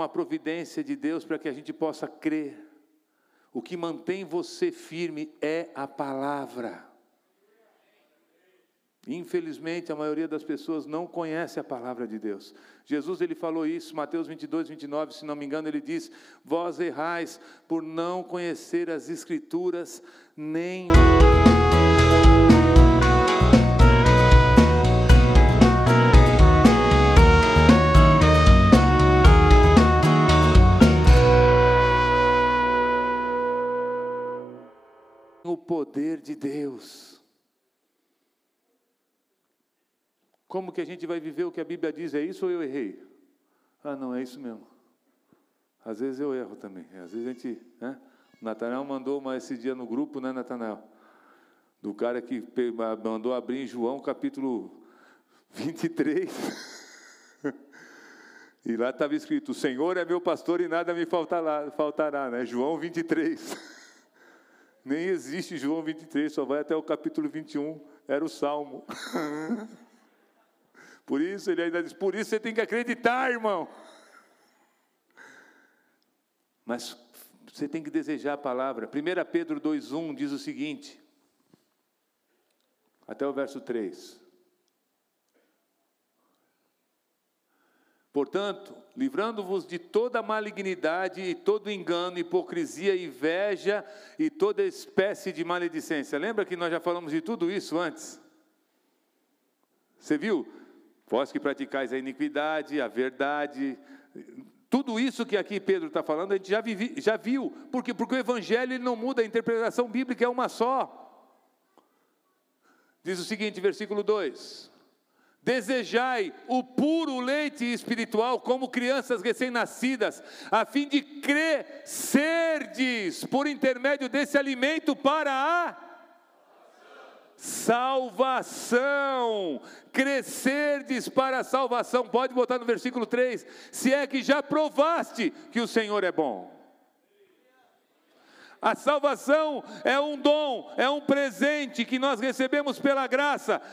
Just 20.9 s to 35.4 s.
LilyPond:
<<
  \new Staff \with { instrumentName = "Trumpet" } { \time 4/4 \key b \major \tempo 4 = 116 fis'8 gis'2~ gis'8 dis'8 e'8 | fis'4 r8 ais'8 b'4. r8 | r4 fis'8 ais'8 gis'8 fis'8 gis'4 | ais'4 cis''4 dis''4 fis'4 |
gis'4 fis'8 fis'4. r8 b'8~ | b'1~ | b'1 | }
  \new Staff \with { instrumentName = "Clean electric guitar" } { \time 4/4 \key b \major <gis' b'>8 <e' gis'>8 <b fis'>8 <cis' e'>8 <e' gis'>4 <dis' fis'>4 | <fis' b'>8 <e' gis'>8 <dis' fis'>8 <cis' e'>8 <b dis'>4 <dis' fis'>4 | <fis' b'>8 <e' gis'>8 <dis' fis'>8 <cis' e'>8 <b dis'>4 <dis' fis'>4 | <fis' ais'>8 <e' gis'>8 <dis' fis'>8 <cis' e'>8 <ais dis'>4 <dis' fis'>4 |
<fis' ais'>8 <e' gis'>8 <dis' fis'>8 <e' gis'>8 <dis' fis'>4 <fis' ais'>8 fis'8~ | fis'2. r4 | r1 | }
  \new Staff \with { instrumentName = "Twelve-string acoustic guitar" } { \time 4/4 \key b \major <e gis b e'>8. <gis b e'>8. <e gis b e'>8. <e gis b e'>8. <e gis b e'>8 <b, fis ais dis'>8~ | <b, fis ais dis'>8. <fis ais dis'>8. <b, fis ais dis'>8. <b, fis dis'>8. <b, fis ais dis'>4 | <b, fis ais dis'>8. <fis ais dis'>8. <b, fis ais dis'>8. <b, fis ais dis'>8. <b, fis ais dis'>4 | <dis fis ais dis'>8. <fis ais dis'>8. <dis fis ais dis'>8. <dis fis ais dis'>8. <dis fis ais dis'>4 |
<dis fis ais dis'>8. <fis ais dis'>8. <dis fis ais dis'>8. <dis fis ais dis'>8. <dis fis ais dis'>8 <b, fis b dis'>8~ | <b, fis b dis'>1~ | <b, fis b dis'>1 | }
  \new Staff \with { instrumentName = "Picked electric bass" } { \clef bass \time 4/4 \key b \major e,,8 r16 e,,16 e,,8 e,8 e,,8 gis,,8 e,,8 b,,8~ | b,,8 r16 b,,16 b,,8 b,8 b,,8 b,,8 dis,8 ais,,8 | b,,8 r16 b,,16 b,,8 b,8 b,,8 dis,8 ais,,8 cis,8 | dis,8 r16 dis,16 dis,8 dis8 dis,8 fis,8 cis,8 cis,8 |
dis,8 r16 dis,16 dis,8 dis8 dis,8 fis,8 dis,8 b,,8~ | b,,1~ | b,,1 | }
  \new DrumStaff \with { instrumentName = "Drums" } \drummode { \time 4/4 <bd cymr>8 <bd cymr>8 <cymr sn>8 cymr8 cymr8 <bd cymr>8 <cymr sn>8 <bd cymr>8 | cymr8 cymr8 <cymr sn>8 <bd cymr>8 cymr8 <bd cymr>8 <cymr sn>8 cymr8 | <bd cymr>8 <bd cymr>8 <cymr sn>8 cymr8 <bd cymr>8 <bd cymr>8 <cymr sn>8 cymr8 | <bd cymr>8 cymr8 <cymr sn>8 <bd cymr>8 cymr8 <bd cymr>8 <cymr sn>8 cymr8 |
<bd cymr>8 <bd cymr>8 <cymr sn>8 cymr8 cymr8 <bd cymr>8 <cymr sn>8 <cymc bd>8 | r4 r4 r4 r4 | r4 r4 r4 r4 | }
>>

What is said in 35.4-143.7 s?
o poder de Deus. Como que a gente vai viver o que a Bíblia diz? É isso ou eu errei? Ah, não, é isso mesmo. Às vezes eu erro também. Às vezes a gente. Né? O Natanael mandou uma esse dia no grupo, né, Natanael? Do cara que mandou abrir em João capítulo 23. e lá estava escrito: O Senhor é meu pastor e nada me faltará, faltará né? João 23. Nem existe João 23, só vai até o capítulo 21, era o Salmo. Por isso ele ainda diz: Por isso você tem que acreditar, irmão. Mas você tem que desejar a palavra. 1 Pedro 2,1 diz o seguinte: até o verso 3. Portanto, livrando-vos de toda malignidade e todo engano, hipocrisia, inveja e toda espécie de maledicência. Lembra que nós já falamos de tudo isso antes? Você viu? Vós que praticais a iniquidade, a verdade, tudo isso que aqui Pedro está falando, a gente já, vivi, já viu, porque, porque o Evangelho não muda, a interpretação bíblica é uma só. Diz o seguinte, versículo 2: Desejai o puro leite espiritual como crianças recém-nascidas, a fim de crescerdes por intermédio desse alimento para a salvação. Crescerdes para a salvação. Pode botar no versículo 3: Se é que já provaste que o Senhor é bom. A salvação é um dom, é um presente que nós recebemos pela graça.